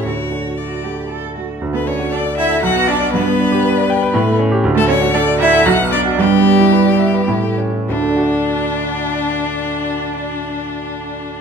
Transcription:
X:1
M:3/4
L:1/16
Q:1/4=115
K:D
V:1 name="Violin"
c4 d4 z4 | z B c2 d2 e2 f2 d2 | B8- B2 z2 | z A c2 d2 e2 f2 d2 |
G8- G2 z2 | D12- | D12 |]
V:2 name="Cello"
F4 F2 G2 A2 F2 | z B, C2 D2 E2 F2 D2 | B,8- B,2 z2 | z A, C2 D2 E2 F2 D2 |
G,8- G,2 z2 | D12- | D12 |]
V:3 name="Grand piano"
D,,2 [A,DF]4 [A,DF]4 [A,DF]2 | D,, A, D F A d f A B,,, B, D F | G,, B, D G B d g B A,, A, C G | D,, A, D F A d f A B,,, B, D F |
G,, B, D E B d e B A,, A, C E | [D,,D,A,DFd]12- | [D,,D,A,DFd]12 |]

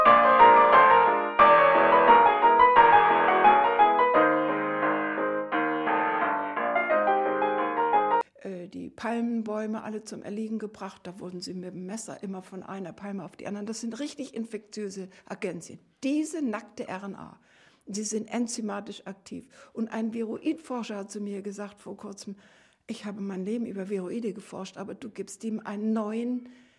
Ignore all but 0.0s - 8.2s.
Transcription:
X:1
M:2/4
L:1/16
Q:1/4=88
K:Ab
V:1 name="Grand piano"
[=d=d'] [cc'] [Bb] [dd'] [cc'] [Bb]3 | [=d=d'] [_d_d']2 [=B=b] [_B_b] [^G^g] [Bb] [=B=b] | [Bb] [^G^g]2 [_G_g] [^G^g] [Bb] [Gg] [=B=b] | [Ece]8- |
[Ece]4 z3 [Ff] | [Ee] [Gg]2 [Aa]2 [Bb] [Aa] [Bb] |]
V:2 name="Grand piano" clef=bass
[B,,,B,,]2 [A,=DF]2 [F,,,F,,]2 [A,DF]2 | [=E,,,=E,,]2 [^G,=B,=E]2 [=B,,,=B,,]2 [G,B,E]2 | [=E,,,=E,,]2 [^G,=B,=E]2 [=B,,,=B,,]2 [G,B,E]2 | [E,,E,]2 [E,A,C]2 [A,,,A,,]2 [E,A,C]2 |
[E,,E,]2 [F,,,F,,]2 [G,,,G,,]2 [B,,,B,,]2 | [A,,C]2 [E,A,C]2 E,,2 [E,A,C]2 |]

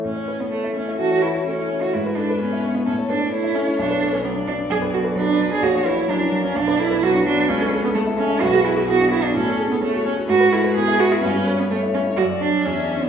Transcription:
X:1
M:4/4
L:1/16
Q:1/4=128
K:A
V:1 name="Violin"
z8 A4 c4 | B8 A4 c4- | c4 d8 B4 | c4 ^A4 d4 B4- |
B4 A4 B4 G4 | A4 c4 B8- | B4 c4 d4 e4 |]
V:2 name="Grand piano"
A,, c B c A, E A, E E, c B c A, E A, E | G,, B A B B, E B, E A,, c B c A, E A, E | B,,, B A B F, D F, D F,, B A B F, D F, D | ^A,,, c B c F, C F, C B,,, B =A B F, D F, D |
C,, A G A A, E A, E B,,, G F G B, D B, D | A,, A G A C F C F G,, B A B B, E B, E | =G,, c B c A, E A, E F,, d c d E,, d c d |]
V:3 name="Cello"
C3 B, A,2 C2 F2 E2 C3 F | E2 D2 C3 B, C2 D2 E2 C2 | D3 C B,2 D2 G2 F2 D3 G | F2 E2 D3 C D2 E2 F2 D2 |
C3 B, A,2 C2 F2 E2 F2 E D | C3 B, A,2 C2 F2 E2 G2 F E | C3 B, A,2 C2 F2 D2 C3 B, |]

